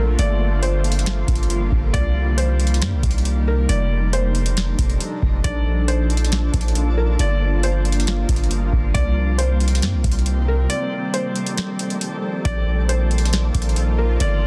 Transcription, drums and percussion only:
0.19 closed hi-hat
0.63 closed hi-hat
0.84 closed hi-hat
0.92 closed hi-hat
0.99 closed hi-hat
1.06 snare, closed hi-hat
1.28 kick, closed hi-hat
1.35 closed hi-hat
1.43 closed hi-hat
1.50 closed hi-hat
1.72 kick
1.94 kick, closed hi-hat
2.38 closed hi-hat
2.60 closed hi-hat
2.67 closed hi-hat
2.74 closed hi-hat
2.82 snare, closed hi-hat
3.03 kick, closed hi-hat
3.11 closed hi-hat
3.18 closed hi-hat
3.25 closed hi-hat
3.69 closed hi-hat
4.13 closed hi-hat
4.35 closed hi-hat
4.46 closed hi-hat
4.57 snare, closed hi-hat
4.79 kick, closed hi-hat
4.90 closed hi-hat
5.00 closed hi-hat
5.22 kick
5.44 kick, closed hi-hat
5.88 closed hi-hat
6.10 closed hi-hat
6.17 closed hi-hat
6.25 closed hi-hat
6.32 snare, closed hi-hat
6.54 kick, closed hi-hat
6.61 closed hi-hat
6.68 closed hi-hat
6.75 closed hi-hat
7.19 closed hi-hat
7.63 closed hi-hat
7.85 closed hi-hat
7.92 closed hi-hat
8.00 closed hi-hat
8.07 snare, closed hi-hat
8.29 kick, closed hi-hat
8.36 closed hi-hat
8.44 closed hi-hat
8.51 closed hi-hat
8.73 kick
8.95 kick, closed hi-hat
9.39 closed hi-hat
9.60 closed hi-hat
9.68 closed hi-hat
9.75 closed hi-hat
9.82 snare, closed hi-hat
10.04 kick, closed hi-hat
10.12 closed hi-hat
10.19 closed hi-hat
10.26 closed hi-hat
10.70 closed hi-hat
11.14 closed hi-hat
11.36 closed hi-hat
11.47 closed hi-hat
11.58 snare, closed hi-hat
11.79 closed hi-hat
11.90 closed hi-hat
12.01 closed hi-hat
12.45 kick, closed hi-hat
12.89 closed hi-hat
13.11 closed hi-hat
13.18 closed hi-hat
13.25 closed hi-hat
13.33 snare, closed hi-hat
13.54 kick, closed hi-hat
13.62 closed hi-hat
13.69 closed hi-hat
13.76 closed hi-hat
14.20 closed hi-hat

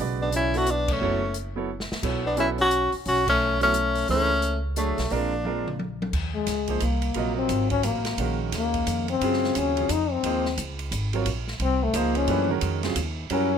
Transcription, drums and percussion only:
0.32 closed hi-hat
0.54 open hi-hat
0.66 closed hi-hat
0.88 kick, crash
1.34 closed hi-hat
1.80 snare
1.92 snare
2.03 kick, crash
2.37 closed hi-hat
2.58 open hi-hat
2.71 closed hi-hat
2.92 open hi-hat
3.05 open hi-hat
3.27 kick, crash
3.61 open hi-hat
3.74 closed hi-hat
3.95 open hi-hat
4.08 open hi-hat
4.42 closed hi-hat
4.76 closed hi-hat
4.98 snare, open hi-hat
5.10 open hi-hat
5.45 high tom
5.68 mid tom
5.79 high tom
6.02 high tom
6.13 kick, crash
6.47 snare, hi-hat pedal, ride
6.68 kick, ride
6.80 hi-hat pedal, ride
7.02 ride
7.14 ride
7.49 hi-hat pedal, ride
7.70 kick, ride
7.83 hi-hat pedal, ride
8.05 snare, ride
8.18 ride
8.52 snare, hi-hat pedal, ride
8.74 kick, ride
8.87 hi-hat pedal, ride
9.08 ride
9.21 ride
9.33 snare
9.44 snare
9.55 hi-hat pedal, ride
9.77 ride
9.89 hi-hat pedal, ride
10.24 ride
10.45 snare
10.58 hi-hat pedal, ride
10.79 ride
10.92 hi-hat pedal, ride
11.13 ride
11.26 ride
11.48 snare
11.60 ride
11.94 hi-hat pedal, ride
12.15 ride
12.28 ride
12.61 hi-hat pedal, ride
12.83 snare, ride
12.96 hi-hat pedal, ride
13.30 ride

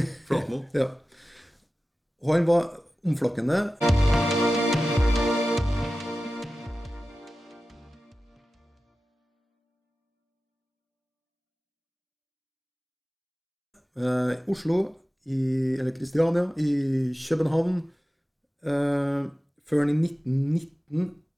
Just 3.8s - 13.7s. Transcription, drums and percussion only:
3.89 kick, ride
4.14 snare
4.31 ride
4.55 ride
4.73 snare, ride
4.97 kick
5.16 ride
5.57 kick, ride
5.82 snare
6.00 ride
6.42 snare, ride
6.66 kick
6.85 kick, ride
7.27 ride
7.51 ride
7.70 ride
7.93 ride
8.12 kick, ride
8.36 snare
8.54 ride
8.77 ride

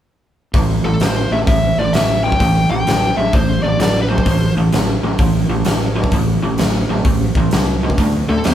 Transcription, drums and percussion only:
0.54 kick, open hi-hat
1.00 snare, open hi-hat
1.47 kick, open hi-hat
1.94 snare, open hi-hat
2.32 kick
2.40 kick, open hi-hat
2.87 snare, open hi-hat
3.33 kick, open hi-hat
3.80 snare, open hi-hat
4.18 kick
4.26 kick, open hi-hat
4.73 snare, open hi-hat
5.19 kick, open hi-hat
5.65 snare, open hi-hat
6.04 kick
6.12 kick, open hi-hat
6.58 snare, open hi-hat
7.05 kick, open hi-hat
7.35 kick
7.51 snare, open hi-hat
7.90 kick
7.98 kick, open hi-hat
8.44 snare, open hi-hat

